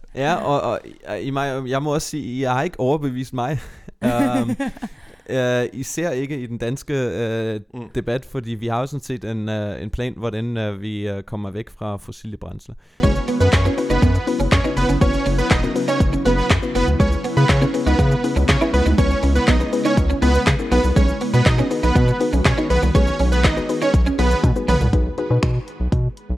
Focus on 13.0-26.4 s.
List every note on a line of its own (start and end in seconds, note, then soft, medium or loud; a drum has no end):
13.00 13.19 F#1 loud
13.00 20.68 C#3 medium
13.00 16.96 F#3 medium
13.00 13.11 G#3 medium
13.00 24.89 B3 medium
13.00 13.43 B3 medium
13.00 13.43 C#4 medium
13.00 13.13 C#4 medium
13.00 20.68 E4 medium
13.00 13.43 E4 medium
13.00 13.43 F#4 medium
13.00 13.43 B4 medium
13.00 13.12 C#5 loud
13.00 kick loud
13.00 closed hi-hat medium
13.00 shaker medium
13.15 shaker medium
13.28 13.36 B3 medium
13.28 open hi-hat medium
13.28 shaker medium
13.40 13.48 F#2 loud
13.40 13.50 B3 medium
13.40 13.49 B4 medium
13.40 muted clean electric guitar stroke soft
13.40 shaker medium
13.53 13.69 F#2 loud
13.53 13.62 C#4 medium
13.53 13.62 C#5 medium
13.53 kick loud
13.53 snare loud
13.53 clap loud
13.53 closed hi-hat medium
13.53 shaker medium
13.65 13.73 B3 medium
13.65 13.73 C#4 medium
13.65 13.73 E4 medium
13.65 13.73 F#4 medium
13.65 13.73 B4 medium
13.65 shaker medium
13.77 14.10 B3 medium
13.77 14.10 C#4 medium
13.77 14.10 E4 medium
13.77 14.10 F#4 medium
13.77 14.10 B4 medium
13.77 muted clean electric guitar stroke soft
13.77 open hi-hat medium
13.77 shaker medium
13.90 13.98 F#1 medium
13.90 14.25 B3 medium
13.90 13.98 D#4 medium
13.90 14.25 B4 medium
13.90 shaker medium
14.02 14.18 F#2 loud
14.02 14.11 B3 medium
14.02 kick loud
14.02 closed hi-hat medium
14.02 shaker medium
14.15 muted clean electric guitar stroke soft
14.15 shaker medium
14.27 14.51 B3 medium
14.27 14.51 C#4 medium
14.27 14.51 E4 medium
14.27 14.51 F#4 medium
14.27 14.51 B4 medium
14.27 open hi-hat medium
14.27 shaker medium
14.39 14.47 F#1 medium
14.39 14.48 C#4 medium
14.39 shaker medium
14.52 14.60 F#2 loud
14.52 14.62 C#4 medium
14.52 14.61 C#5 medium
14.52 kick loud
14.52 snare loud
14.52 clap loud
14.52 closed hi-hat medium
14.52 shaker medium
14.64 14.88 B3 medium
14.64 14.88 C#4 medium
14.64 14.73 D#4 medium
14.64 14.88 E4 medium
14.64 14.88 F#4 medium
14.64 14.89 B4 medium
14.64 shaker medium
14.77 14.85 F#1 loud
14.77 14.86 B3 medium
14.77 14.86 B4 medium
14.77 muted clean electric guitar stroke soft
14.77 open hi-hat medium
14.77 shaker medium
14.89 14.97 G1 medium
14.89 14.97 C#4 medium
14.89 shaker medium
15.01 15.17 F#1 loud
15.01 15.42 B3 medium
15.01 15.10 B3 loud
15.01 15.42 C#4 medium
15.01 15.20 C#4 medium
15.01 15.42 E4 medium
15.01 15.42 F#4 medium
15.01 15.42 B4 medium
15.01 15.20 C#5 loud
15.01 kick loud
15.01 closed hi-hat medium
15.01 shaker medium
15.14 muted clean electric guitar stroke soft
15.14 shaker medium
15.26 15.42 F#1 loud
15.26 15.34 C#4 medium
15.26 open hi-hat medium
15.26 shaker soft
15.39 15.48 B3 medium
15.39 15.48 B4 medium
15.39 shaker medium
15.51 15.67 E1 loud
15.51 15.59 B3 medium
15.51 15.61 D#4 medium
15.51 15.60 D#5 medium
15.51 kick loud
15.51 snare medium
15.51 clap loud
15.51 closed hi-hat medium
15.51 shaker medium
15.63 15.71 B3 medium
15.63 15.71 C#4 medium
15.63 15.72 E4 medium
15.63 15.72 F#4 medium
15.63 15.72 A#4 medium
15.63 muted clean electric guitar stroke soft
15.63 shaker medium
15.76 16.08 B3 medium
15.76 16.08 C#4 medium
15.76 16.08 E4 medium
15.76 16.08 F#4 medium
15.76 16.08 B4 medium
15.76 open hi-hat medium
15.76 shaker medium
15.88 15.98 C#4 medium
15.88 15.96 D#4 medium
15.88 15.97 C#5 medium
15.88 shaker medium
16.01 16.17 F#1 loud
16.01 muted clean electric guitar stroke soft
16.01 kick loud
16.01 closed hi-hat medium
16.01 shaker medium
16.13 16.21 C#4 medium
16.13 shaker medium
16.25 16.41 F#1 loud
16.25 16.49 B3 medium
16.25 16.34 B3 medium
16.25 16.44 B3 medium
16.25 16.49 C#4 medium
16.25 16.50 E4 medium
16.25 16.50 F#4 medium
16.25 16.44 B4 medium
16.25 16.50 B4 medium
16.25 open hi-hat medium
16.25 shaker medium
16.38 shaker medium
16.50 16.58 F#2 loud
16.50 kick loud
16.50 snare loud
16.50 clap loud
16.50 closed hi-hat medium
16.50 shaker medium
16.62 16.87 B3 medium
16.62 16.87 C#4 medium
16.62 16.87 E4 medium
16.62 16.87 F#4 medium
16.62 16.87 B4 medium
16.62 shaker medium
16.75 16.83 F#1 medium
16.75 16.83 B3 medium
16.75 16.85 B3 medium
16.75 16.84 B4 medium
16.75 open hi-hat medium
16.75 shaker medium
16.88 16.95 D2 medium
16.88 shaker medium
17.00 17.16 C#2 loud
17.00 24.89 G#3 medium
17.00 17.08 G#3 medium
17.00 17.40 B3 medium
17.00 17.40 C#4 medium
17.00 17.09 C#4 medium
17.00 17.40 E4 medium
17.00 17.40 G#4 medium
17.00 17.40 B4 medium
17.00 17.09 C#5 loud
17.00 kick loud
17.00 closed hi-hat medium
17.00 shaker medium
17.12 shaker medium
17.25 17.33 B3 medium
17.25 open hi-hat medium
17.25 shaker soft
17.37 17.45 C#3 loud
17.37 17.47 B3 medium
17.37 17.46 B4 medium
17.37 muted clean electric guitar stroke soft
17.37 shaker medium
17.49 17.65 C#3 loud
17.49 17.59 C#4 medium
17.49 17.59 C#5 medium
17.49 kick loud
17.49 snare loud
17.49 clap loud
17.49 closed hi-hat medium
17.49 shaker medium
17.62 17.70 B3 medium
17.62 17.70 C#4 medium
17.62 17.70 E4 medium
17.62 17.70 G#4 medium
17.62 17.70 B4 medium
17.62 shaker medium
17.74 18.06 B3 medium
17.74 18.06 C#4 medium
17.74 18.06 E4 medium
17.74 18.06 G#4 medium
17.74 18.06 B4 medium
17.74 muted clean electric guitar stroke soft
17.74 open hi-hat medium
17.74 shaker medium
17.87 17.95 C#2 loud
17.87 18.22 B3 medium
17.87 17.95 D#4 medium
17.87 18.22 B4 medium
17.87 shaker medium
17.99 18.15 C#3 loud
17.99 18.07 B3 medium
17.99 kick loud
17.99 closed hi-hat medium
17.99 shaker medium
18.11 muted clean electric guitar stroke soft
18.11 shaker medium
18.24 18.48 B3 medium
18.24 18.48 C#4 medium
18.24 18.48 E4 medium
18.24 18.48 G#4 medium
18.24 18.48 B4 medium
18.24 open hi-hat medium
18.24 shaker medium
18.36 18.44 C#2 loud
18.36 18.44 C#4 medium
18.36 shaker medium
18.49 18.57 C#3 loud
18.49 18.58 C#4 medium
18.49 18.58 C#5 medium
18.49 kick loud
18.49 snare medium
18.49 clap loud
18.49 closed hi-hat medium
18.49 shaker medium
18.61 18.85 B3 medium
18.61 18.85 C#4 medium
18.61 18.69 E4 medium
18.61 18.85 E4 medium
18.61 18.85 G#4 medium
18.61 18.85 B4 medium
18.61 shaker medium
18.73 18.81 C#2 medium
18.73 18.83 B3 medium
18.73 18.83 B4 medium
18.73 muted clean electric guitar stroke soft
18.73 open hi-hat medium
18.73 shaker medium
18.86 18.94 D2 medium
18.86 18.94 D#4 medium
18.86 shaker medium
18.98 19.14 C#2 loud
18.98 19.38 B3 medium
18.98 19.38 C#4 medium
18.98 19.06 C#4 medium
18.98 19.17 C#4 medium
18.98 19.38 E4 medium
18.98 19.38 G#4 medium
18.98 19.38 B4 medium
18.98 19.16 C#5 loud
18.98 kick loud
18.98 closed hi-hat medium
18.98 shaker medium
19.10 muted clean electric guitar stroke soft
19.10 shaker medium
19.23 19.39 C#2 loud
19.23 19.31 C#4 medium
19.23 open hi-hat medium
19.23 shaker medium
19.35 19.45 B3 medium
19.35 19.45 B4 medium
19.35 shaker medium
19.48 19.64 B1 loud
19.48 19.56 B3 medium
19.48 19.57 D#4 medium
19.48 19.57 D#5 medium
19.48 kick loud
19.48 snare loud
19.48 clap loud
19.48 closed hi-hat medium
19.48 shaker medium
19.60 19.68 B3 medium
19.60 19.68 C#4 medium
19.60 19.68 E4 medium
19.60 19.68 G#4 medium
19.60 19.68 B4 medium
19.60 muted clean electric guitar stroke soft
19.60 shaker medium
19.72 20.05 B3 medium
19.72 20.05 C#4 medium
19.72 20.05 E4 medium
19.72 20.05 G#4 medium
19.72 20.05 B4 medium
19.72 open hi-hat medium
19.72 shaker medium
19.85 19.95 C#4 medium
19.85 19.93 D#4 medium
19.85 19.94 C#5 medium
19.85 shaker medium
19.97 20.13 C#2 loud
19.97 muted clean electric guitar stroke soft
19.97 kick loud
19.97 closed hi-hat medium
19.97 shaker medium
20.10 20.18 C#4 medium
20.10 shaker medium
20.22 20.38 C#2 medium
20.22 20.46 B3 medium
20.22 20.30 B3 medium
20.22 20.41 B3 medium
20.22 20.46 C#4 medium
20.22 20.46 E4 medium
20.22 20.46 G#4 medium
20.22 20.40 B4 medium
20.22 20.46 B4 medium
20.22 open hi-hat medium
20.22 shaker medium
20.34 shaker medium
20.47 20.55 C#3 loud
20.47 kick loud
20.47 snare loud
20.47 clap loud
20.47 closed hi-hat medium
20.47 shaker medium
20.59 20.70 B3 medium
20.59 20.72 C#4 medium
20.59 20.72 E4 medium
20.59 20.71 G#4 medium
20.59 20.72 A#4 medium
20.59 shaker medium
20.71 20.80 B1 loud
20.71 24.89 D#3 medium
20.71 21.41 B3 medium
20.71 20.80 B3 medium
20.71 20.81 B3 medium
20.71 21.41 D#4 medium
20.71 21.41 F#4 medium
20.71 22.68 F#4 medium
20.71 21.41 G#4 medium
20.71 20.81 B4 medium
20.71 21.41 B4 medium
20.71 open hi-hat medium
20.71 shaker medium
20.84 20.92 C2 medium
20.84 shaker medium
20.96 21.12 B1 loud
20.96 21.05 G#3 medium
20.96 21.06 C#4 medium
20.96 21.06 C#5 loud
20.96 kick loud
20.96 closed hi-hat medium
20.96 shaker medium
21.09 shaker medium
21.21 21.30 B3 medium
21.21 open hi-hat medium
21.21 shaker soft
21.34 21.42 B2 loud
21.34 21.43 B3 medium
21.34 21.43 B4 medium
21.34 muted clean electric guitar stroke soft
21.34 shaker medium
21.46 21.62 B2 loud
21.46 21.56 D#4 medium
21.46 21.55 D#5 medium
21.46 kick loud
21.46 snare loud
21.46 clap loud
21.46 closed hi-hat medium
21.46 shaker medium
21.58 21.66 B3 medium
21.58 21.67 C#4 medium
21.58 21.67 D#4 medium
21.58 21.67 F#4 medium
21.58 21.67 G#4 medium
21.58 21.67 B4 medium
21.58 shaker medium
21.71 22.03 B3 medium
21.71 22.03 D#4 medium
21.71 22.03 F#4 medium
21.71 22.03 G#4 medium
21.71 22.03 B4 medium
21.71 muted clean electric guitar stroke soft
21.71 open hi-hat medium
21.71 shaker medium
21.83 21.91 B1 loud
21.83 22.19 B3 medium
21.83 21.92 D#4 medium
21.83 22.18 B4 medium
21.83 shaker medium
21.96 22.12 B2 loud
21.96 22.04 B3 medium
21.96 kick loud
21.96 closed hi-hat medium
21.96 shaker medium
22.08 muted clean electric guitar stroke soft
22.08 shaker medium
22.20 22.45 B3 medium
22.20 22.45 D#4 medium
22.20 22.45 F#4 medium
22.20 22.45 G#4 medium
22.20 22.45 B4 medium
22.20 open hi-hat medium
22.20 shaker medium
22.33 22.41 B1 loud
22.33 22.41 C#4 medium
22.33 shaker medium
22.45 22.53 B2 loud
22.45 22.55 C#4 medium
22.45 22.54 C#5 medium
22.45 kick loud
22.45 snare loud
22.45 clap loud
22.45 closed hi-hat medium
22.45 shaker medium
22.57 22.82 B3 medium
22.57 22.82 D#4 medium
22.57 22.66 D#4 medium
22.57 22.82 F#4 medium
22.57 22.82 G#4 medium
22.57 22.82 B4 medium
22.57 shaker medium
22.70 22.78 B1 medium
22.70 22.80 B3 medium
22.70 24.91 G#4 medium
22.70 22.79 B4 medium
22.70 muted clean electric guitar stroke soft
22.70 open hi-hat medium
22.70 shaker medium
22.83 22.91 C2 loud
22.83 22.91 B3 medium
22.83 shaker medium
22.95 23.11 B1 loud
22.95 23.03 G#3 medium
22.95 23.35 B3 medium
22.95 23.14 C#4 medium
22.95 23.35 D#4 medium
22.95 23.35 F#4 medium
22.95 23.35 G#4 medium
22.95 23.35 B4 medium
22.95 23.13 C#5 loud
22.95 kick loud
22.95 closed hi-hat medium
22.95 shaker medium
23.07 muted clean electric guitar stroke soft
23.07 shaker medium
23.19 23.46 B1 loud
23.19 23.28 C#4 medium
23.19 open hi-hat medium
23.19 shaker soft
23.32 23.42 B3 medium
23.32 23.41 B4 medium
23.32 shaker medium
23.44 23.60 G#1 medium
23.44 23.53 B3 medium
23.44 23.54 D#4 medium
23.44 23.54 D#5 medium
23.44 kick loud
23.44 snare loud
23.44 clap loud
23.44 closed hi-hat medium
23.44 shaker medium
23.57 23.65 B3 medium
23.57 23.65 D#4 medium
23.57 23.65 F#4 medium
23.57 23.65 G#4 medium
23.57 23.65 B4 medium
23.57 muted clean electric guitar stroke medium
23.57 shaker medium
23.69 24.01 B3 medium
23.69 24.01 D#4 medium
23.69 24.01 F#4 medium
23.69 24.02 G#4 medium
23.69 24.02 B4 medium
23.69 open hi-hat medium
23.69 shaker medium
23.82 23.91 C#4 medium
23.82 23.90 D#4 medium
23.82 23.91 C#5 medium
23.82 shaker medium
23.94 24.10 B1 loud
23.94 muted clean electric guitar stroke soft
23.94 kick loud
23.94 closed hi-hat medium
23.94 shaker medium
24.06 24.15 C#4 medium
24.06 shaker medium
24.19 24.35 B1 loud
24.19 24.43 B3 medium
24.19 24.27 B3 medium
24.19 24.38 B3 medium
24.19 24.43 D#4 medium
24.19 24.43 F#4 medium
24.19 24.43 G#4 medium
24.19 24.37 B4 medium
24.19 24.43 B4 medium
24.19 open hi-hat medium
24.19 shaker medium
24.31 shaker medium
24.44 24.52 B2 loud
24.44 kick loud
24.44 closed hi-hat medium
24.44 high tom medium
24.44 shaker medium
24.56 24.80 B3 medium
24.56 24.80 D#4 medium
24.56 24.80 F#4 medium
24.56 24.80 G#4 medium
24.56 24.80 B4 medium
24.56 shaker medium
24.69 24.76 B1 loud
24.69 24.77 B3 medium
24.69 24.78 B3 medium
24.69 24.78 B4 medium
24.69 mid tom loud
24.69 open hi-hat medium
24.69 shaker medium
24.81 24.89 C2 loud
24.81 floor tom loud
24.81 shaker medium
24.93 25.09 B1 loud
24.93 25.09 D#4 medium
24.93 25.09 F#4 medium
24.93 25.09 G#4 medium
24.93 25.09 B4 loud
24.93 kick loud
24.93 closed hi-hat medium
25.18 25.26 D#4 medium
25.18 25.26 F#4 medium
25.18 25.26 G#4 medium
25.18 25.26 B4 loud
25.18 closed hi-hat soft
25.30 25.38 B2 medium
25.30 25.95 D#4 medium
25.30 25.95 F#4 medium
25.30 25.95 G#4 medium
25.30 25.95 B4 loud
25.43 25.59 B2 loud
25.43 finger snap loud
25.43 kick loud
25.43 closed hi-hat medium
25.68 closed hi-hat medium
25.80 25.88 B1 medium
25.92 26.08 B2 loud
25.92 kick loud
25.92 closed hi-hat medium
26.17 closed hi-hat medium
26.30 26.37 B1 medium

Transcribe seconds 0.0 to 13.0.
Ja, og, og i mig, jeg må også sige, jeg har ikke overbevist mig. um, uh, især ikke i den danske uh, Mm. debat, fordi vi har jo sådan set en, uh, en plan, hvordan uh, vi uh, kommer væk fra fossile brændsler.